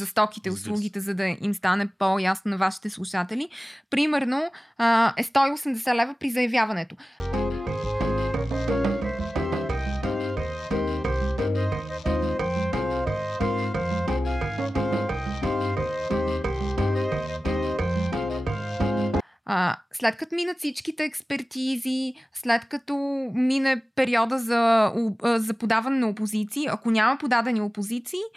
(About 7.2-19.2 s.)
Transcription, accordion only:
7.20 7.32 G4 medium
7.20 7.32 A#4 medium
7.33 7.49 G#4 medium
7.33 7.48 C5 medium
7.50 7.66 F4 medium
7.50 7.66 G#4 medium
7.66 7.83 G#4 medium
7.66 7.82 C5 medium
7.84 8.31 G#4 medium
7.84 8.36 C5 loud
8.35 8.43 A#4 medium
8.35 8.43 C#5 medium
8.52 8.68 C5 medium
8.52 8.67 D#5 medium
8.69 9.00 C#5 medium
8.69 9.00 F5 loud
9.03 9.19 C5 medium
9.03 9.18 E5 medium
9.19 9.35 C5 medium
9.19 9.35 E5 medium
9.36 9.68 C5 medium
9.36 9.67 E5 medium
9.69 10.01 D#5 medium
9.69 10.01 G5 medium
10.03 10.35 C5 medium
10.03 10.35 F5 medium
10.37 10.69 C5 medium
10.37 10.68 D#5 medium
10.71 11.03 G4 medium
10.71 11.02 C5 medium
11.04 11.36 G4 medium
11.04 11.36 C5 medium
11.38 11.47 G4 medium
11.38 11.45 C5 medium
11.54 11.87 C5 medium
11.54 11.86 D#5 medium
11.89 11.97 C5 medium
11.89 11.96 D#5 medium
12.05 12.37 C5 medium
12.05 12.37 D#5 medium
12.39 12.71 C5 medium
12.39 12.70 G5 loud
12.72 13.05 C5 medium
12.72 13.04 F5 medium
13.06 13.39 C5 medium
13.06 13.37 D#5 medium
13.40 13.72 C5 medium
13.40 13.72 F5 loud
13.74 14.06 C5 medium
13.74 14.05 F5 medium
14.07 14.16 C5 medium
14.07 14.15 G5 loud
14.24 14.56 F5 medium
14.24 14.59 G#5 medium
14.57 14.67 C#5 medium
14.57 14.65 F5 medium
14.75 15.07 C5 medium
14.75 15.10 F5 loud
15.08 15.41 D#5 medium
15.08 15.43 G5 loud
15.43 15.75 C5 medium
15.43 15.74 F5 medium
15.76 16.08 C5 medium
15.76 16.08 D#5 medium
16.09 16.42 G4 medium
16.09 16.41 C5 loud
16.43 16.76 G4 medium
16.43 16.75 C5 medium
16.76 16.94 G4 medium
16.76 16.94 C5 medium
16.94 17.27 C5 medium
16.94 17.25 D#5 loud
17.28 17.37 C5 medium
17.28 17.35 D#5 medium
17.45 17.77 C5 medium
17.45 17.76 D#5 loud
17.79 18.11 C5 medium
17.79 18.14 G5 medium
18.12 18.29 C5 medium
18.12 18.28 F5 medium
18.29 18.38 C5 medium
18.29 18.37 D#5 medium
18.47 19.10 C5 medium
18.47 19.10 F5 medium
19.14 19.21 G#4 medium
19.14 19.21 C5 medium
19.14 19.21 F5 medium

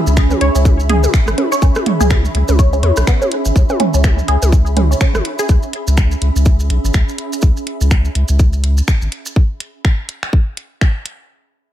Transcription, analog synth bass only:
0.07 0.35 C#2 loud
0.41 0.50 C#2 medium
0.55 1.07 C#2 loud
1.28 1.34 G#1 loud
1.62 1.71 C#2 loud
2.00 2.28 C#2 medium
2.35 2.43 C#2 medium
2.49 2.82 C#2 loud
2.83 2.92 E2 medium
2.97 3.03 B1 medium
3.46 3.52 G#1 medium
3.56 3.64 C#2 loud
3.94 4.22 C#2 medium
4.28 4.37 C#2 medium
4.42 4.94 C#2 loud
5.15 5.21 G#1 loud
5.49 5.58 C#2 loud
5.87 6.15 C#2 loud
6.22 6.30 C#2 loud
6.36 6.70 C#2 loud
6.70 6.79 B1 loud
6.84 6.90 G#1 loud
6.94 7.03 C#2 loud
7.43 7.51 C#2 loud
7.81 8.09 C#2 medium
8.15 8.24 C#2 medium
8.29 8.81 C#2 loud
9.02 9.08 G#1 loud

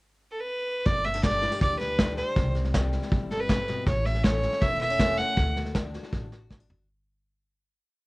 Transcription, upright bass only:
0.86 1.45 G1 medium
1.61 2.20 D2 medium
2.36 2.95 C2 medium
3.12 3.71 G1 medium
3.86 4.46 A1 medium
4.62 5.21 E1 medium
5.37 5.96 D2 medium
6.13 6.72 A1 medium

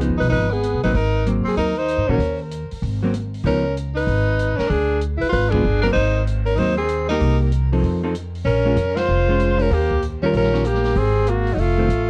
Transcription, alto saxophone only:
0.20 0.31 B4 medium
0.32 0.54 B4 loud
0.53 0.83 G#4 medium
0.83 0.97 B4 medium
0.96 1.26 A#4 medium
1.48 1.57 G#4 medium
1.59 1.80 A#4 medium
1.78 2.11 C5 medium
2.09 2.40 A#4 medium
3.47 3.75 A#4 medium
3.97 4.60 B4 loud
4.59 4.71 A#4 medium
4.70 5.01 G#4 medium
5.21 5.32 B4 medium
5.33 5.53 B4 loud
5.51 5.83 G#4 medium
5.83 5.89 A#4 medium
5.93 6.23 C5 loud
6.46 6.60 A#4 medium
6.58 6.78 C5 loud
6.78 7.07 G#4 medium
7.10 7.39 A#4 medium
8.46 8.99 A#4 medium
8.98 9.63 C5 loud
9.61 9.75 A#4 medium
9.74 10.03 G4 medium
10.26 10.34 A#4 medium
10.37 10.68 A#4 loud
10.67 11.00 G4 medium
10.98 11.31 G#4 medium
11.30 11.56 F#4 medium
11.55 11.62 D#4 medium
11.60 12.10 F4 medium

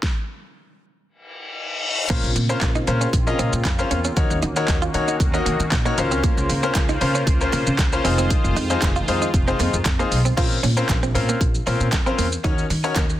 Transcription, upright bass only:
2.10 2.19 A#1 loud
2.24 2.32 A#1 loud
2.36 2.53 A#2 loud
2.61 2.78 A#1 medium
2.87 3.04 A#2 loud
3.13 3.30 A#1 loud
3.39 3.48 A#2 medium
3.53 3.61 A#2 loud
3.65 3.82 F2 medium
3.91 4.08 E2 medium
4.17 4.26 D#2 loud
4.31 4.38 D#2 loud
4.43 4.60 D#3 loud
4.68 4.85 D#2 loud
4.94 5.21 D#3 loud
5.20 5.37 D#2 loud
5.46 5.55 D#3 loud
5.60 5.68 D#3 loud
5.72 5.89 A#2 loud
5.98 6.24 C#2 medium
6.37 6.45 C#2 loud
6.50 6.66 C#3 loud
6.75 6.92 C#2 medium
7.01 7.18 C#3 loud
7.27 7.44 C#2 loud
7.53 7.62 C#3 loud
7.67 7.75 C#3 loud
7.79 7.95 C#2 loud
8.05 8.30 F1 loud
8.44 8.52 F1 medium
8.56 8.73 F2 loud
8.82 8.99 F1 loud
9.08 9.25 F2 medium
9.34 9.51 F1 loud
9.60 9.69 F2 loud
9.74 9.81 F2 medium
9.86 10.02 F2 loud
10.12 10.28 B1 medium
10.37 10.54 A#1 loud
10.63 10.80 A#2 loud
10.89 11.17 A#1 loud
11.15 11.32 A#2 loud
11.41 11.58 A#1 loud
11.67 11.76 A#2 loud
11.80 11.88 A#2 loud
11.92 12.09 F2 medium
12.19 12.35 E2 medium
12.44 12.61 D#2 loud
12.70 12.87 D#3 loud
12.96 13.13 D#2 loud

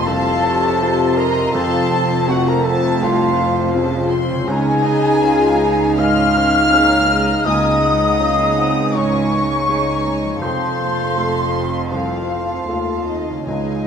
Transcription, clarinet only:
0.06 1.18 A4 loud
1.17 1.53 A#4 loud
1.53 2.30 A4 loud
2.28 2.50 F#4 loud
2.49 2.67 A#4 loud
2.65 3.03 A4 loud
3.02 3.74 F4 medium
4.48 6.01 G#4 loud
5.99 7.47 F5 loud
7.46 8.97 D#5 loud
8.96 10.41 C#5 loud
10.42 11.60 C5 loud
11.92 13.08 F4 medium
13.07 13.46 D#4 medium
13.47 13.86 D#4 medium

